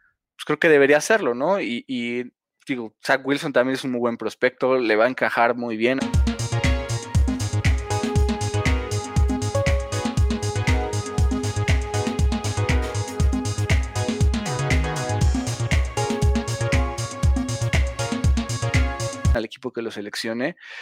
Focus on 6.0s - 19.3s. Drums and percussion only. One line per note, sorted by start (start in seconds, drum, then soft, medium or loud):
6.02 snare medium
6.02 closed hi-hat soft
6.02 high conga soft
6.14 kick loud
6.14 closed hi-hat medium
6.27 snare medium
6.27 closed hi-hat soft
6.39 closed hi-hat medium
6.39 open hi-hat loud
6.52 closed hi-hat medium
6.64 kick loud
6.64 snare loud
6.64 clap loud
6.64 closed hi-hat medium
6.64 high conga medium
6.89 closed hi-hat medium
6.89 open hi-hat loud
7.03 closed hi-hat medium
7.15 kick loud
7.15 closed hi-hat medium
7.28 snare soft
7.28 closed hi-hat soft
7.28 high conga medium
7.40 snare medium
7.40 closed hi-hat medium
7.40 open hi-hat loud
7.53 closed hi-hat soft
7.65 kick loud
7.65 snare loud
7.65 clap loud
7.65 closed hi-hat medium
7.78 closed hi-hat soft
7.90 closed hi-hat medium
7.90 open hi-hat loud
8.03 snare medium
8.03 closed hi-hat medium
8.03 closed hi-hat soft
8.03 high conga soft
8.16 kick loud
8.16 closed hi-hat medium
8.29 snare medium
8.29 closed hi-hat soft
8.41 snare soft
8.41 closed hi-hat medium
8.41 open hi-hat loud
8.54 closed hi-hat medium
8.66 kick loud
8.66 snare loud
8.66 clap loud
8.66 closed hi-hat medium
8.66 high conga medium
8.91 closed hi-hat medium
8.91 open hi-hat medium
9.04 closed hi-hat medium
9.16 kick loud
9.16 closed hi-hat medium
9.28 closed hi-hat soft
9.28 high conga medium
9.42 closed hi-hat medium
9.42 open hi-hat loud
9.55 closed hi-hat soft
9.66 kick loud
9.66 snare loud
9.66 clap loud
9.66 closed hi-hat medium
9.80 closed hi-hat soft
9.92 closed hi-hat medium
9.92 open hi-hat loud
10.05 snare medium
10.05 closed hi-hat medium
10.05 high conga soft
10.17 kick loud
10.17 closed hi-hat medium
10.30 snare medium
10.30 closed hi-hat soft
10.42 closed hi-hat medium
10.42 open hi-hat loud
10.56 closed hi-hat medium
10.68 kick loud
10.68 snare loud
10.68 clap loud
10.68 closed hi-hat medium
10.68 closed hi-hat loud
10.68 high conga medium
10.93 closed hi-hat medium
10.93 open hi-hat loud
11.06 closed hi-hat medium
11.18 kick loud
11.18 closed hi-hat medium
11.18 closed hi-hat loud
11.31 snare soft
11.31 closed hi-hat soft
11.31 high conga medium
11.43 snare medium
11.43 closed hi-hat medium
11.43 open hi-hat loud
11.56 closed hi-hat medium
11.68 kick loud
11.68 snare loud
11.68 clap loud
11.68 closed hi-hat medium
11.82 closed hi-hat soft
11.94 closed hi-hat medium
11.94 open hi-hat loud
12.07 snare medium
12.07 closed hi-hat soft
12.07 closed hi-hat medium
12.07 high conga soft
12.19 kick loud
12.19 closed hi-hat medium
12.32 snare medium
12.32 closed hi-hat soft
12.44 snare loud
12.44 closed hi-hat medium
12.44 open hi-hat loud
12.57 closed hi-hat medium
12.69 kick loud
12.69 clap loud
12.69 closed hi-hat medium
12.69 high conga medium
12.82 snare loud
12.82 closed hi-hat medium
12.95 open hi-hat medium
13.08 closed hi-hat medium
13.20 kick loud
13.20 closed hi-hat medium
13.32 closed hi-hat soft
13.32 high conga medium
13.45 closed hi-hat medium
13.45 open hi-hat loud
13.58 closed hi-hat medium
13.58 closed hi-hat soft
13.69 kick loud
13.69 snare loud
13.69 clap loud
13.69 closed hi-hat medium
13.69 closed hi-hat loud
13.83 closed hi-hat soft
13.96 closed hi-hat medium
13.96 open hi-hat loud
14.08 snare medium
14.08 open hi-hat medium
14.08 high conga soft
14.21 kick loud
14.21 closed hi-hat medium
14.34 snare medium
14.34 closed hi-hat soft
14.46 closed hi-hat medium
14.46 open hi-hat loud
14.59 closed hi-hat medium
14.71 kick loud
14.71 snare loud
14.71 clap loud
14.71 closed hi-hat medium
14.71 high conga medium
14.84 closed hi-hat soft
14.96 closed hi-hat medium
14.96 open hi-hat loud
15.09 closed hi-hat medium
15.21 kick loud
15.21 closed hi-hat loud
15.21 closed hi-hat medium
15.21 crash medium
15.34 snare soft
15.34 closed hi-hat soft
15.34 high conga medium
15.47 snare medium
15.47 closed hi-hat medium
15.47 open hi-hat loud
15.60 closed hi-hat medium
15.72 kick loud
15.72 snare loud
15.72 clap loud
15.72 closed hi-hat medium
15.85 closed hi-hat soft
15.97 closed hi-hat medium
15.97 open hi-hat loud
16.10 snare medium
16.10 closed hi-hat soft
16.10 closed hi-hat medium
16.10 high conga soft
16.22 kick loud
16.22 closed hi-hat loud
16.22 closed hi-hat medium
16.35 snare medium
16.35 closed hi-hat soft
16.48 snare soft
16.48 closed hi-hat medium
16.48 open hi-hat loud
16.61 closed hi-hat medium
16.72 kick loud
16.72 snare loud
16.72 clap loud
16.72 closed hi-hat medium
16.72 high conga medium
16.98 closed hi-hat medium
16.98 open hi-hat loud
17.11 closed hi-hat medium
17.23 kick loud
17.23 closed hi-hat medium
17.36 closed hi-hat soft
17.36 high conga medium
17.49 closed hi-hat medium
17.49 open hi-hat loud
17.62 closed hi-hat medium
17.62 closed hi-hat soft
17.73 kick loud
17.73 snare loud
17.73 clap loud
17.73 closed hi-hat loud
17.73 closed hi-hat medium
17.87 closed hi-hat soft
17.99 closed hi-hat medium
17.99 open hi-hat loud
18.12 snare medium
18.12 closed hi-hat medium
18.12 high conga soft
18.24 kick loud
18.24 closed hi-hat medium
18.37 snare medium
18.37 closed hi-hat soft
18.49 closed hi-hat medium
18.49 open hi-hat loud
18.62 closed hi-hat medium
18.74 kick loud
18.74 snare loud
18.74 clap loud
18.74 closed hi-hat medium
18.74 high conga medium
19.00 closed hi-hat medium
19.00 open hi-hat loud
19.13 closed hi-hat medium
19.25 kick loud
19.25 closed hi-hat medium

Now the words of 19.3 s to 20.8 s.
al equipo que lo seleccione,